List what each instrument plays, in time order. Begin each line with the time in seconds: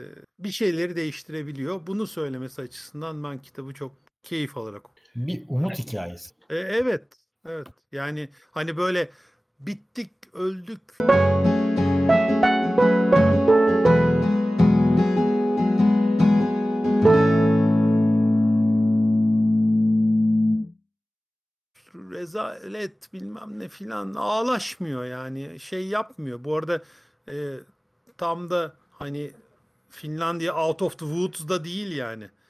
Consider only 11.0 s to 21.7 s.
Already playing: steel-string acoustic guitar A3 B3 A4, steel pan B4
11.09 steel-string acoustic guitar F#2 C#3 F#3 A3 C#4, steel pan C#5
11.13 steel-string acoustic guitar G#4
11.44 steel-string acoustic guitar F#3 A3 C#4 G#4
11.76 steel-string acoustic guitar F#2 C#3 F#3 A3 C#4 G#4
12.09 steel-string acoustic guitar F#3 A3 C#4 G#4, steel pan E5
12.28 steel-string acoustic guitar F#3 A3 C#4 G#4
12.43 steel pan F#5
12.62 steel-string acoustic guitar F#3 A3 C#4 G#4
12.78 steel-string acoustic guitar F#3 A3 C#4 G#4, steel pan B4
13.12 steel-string acoustic guitar F#2 C#3 F#3 A3 G#4, steel pan C#5
13.17 steel-string acoustic guitar C#4
13.32 steel-string acoustic guitar F#3 A3 C#4 G#4
13.48 steel pan A4
13.67 steel-string acoustic guitar F#3 A3 C#4 G#4
13.85 steel-string acoustic guitar E2 B2 F#3 G#3 B3 G#4, steel pan B4
14.22 steel-string acoustic guitar F#3 G#3 B3 G#4
14.58 steel-string acoustic guitar E2 B2 F#3 G#3 B3 G#4
14.97 steel-string acoustic guitar F#3 G#3 B3 G#4
15.16 steel-string acoustic guitar F#3 G#3 B3 G#4
15.57 steel-string acoustic guitar F#3 G#3 B3 G#4
15.78 steel-string acoustic guitar F#3 G#3 B3 G#4
16.19 steel-string acoustic guitar E2 B2 F#3 G#3 B3 G#4
16.40 steel-string acoustic guitar F#3 G#3 B3 G#4
16.84 steel-string acoustic guitar F#3 G#3 B3 G#4
17.02 steel-string acoustic guitar A2, steel pan A4
17.06 steel-string acoustic guitar E3 A3
17.13 steel-string acoustic guitar C#4 A4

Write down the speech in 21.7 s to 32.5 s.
rezalet bilmem ne filan ağlaşmıyor yani şey yapmıyor. Bu arada e, tam da hani Finlandiya out of the woods da değil yani.